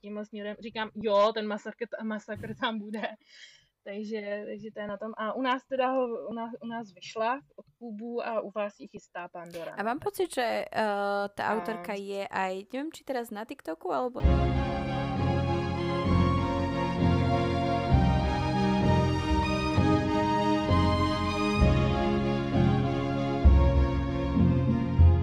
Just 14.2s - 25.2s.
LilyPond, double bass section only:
\new Staff \with { instrumentName = "Double bass section" } { \clef bass \time 6/8 \key des \lydian \tempo 4. = 65 f,,4. f,,4. | f,,4. f,,4. | f,,4. f,,4. | f,,4. f,,4. |
f,,4. f,,4. | f,,4. f,,4. | }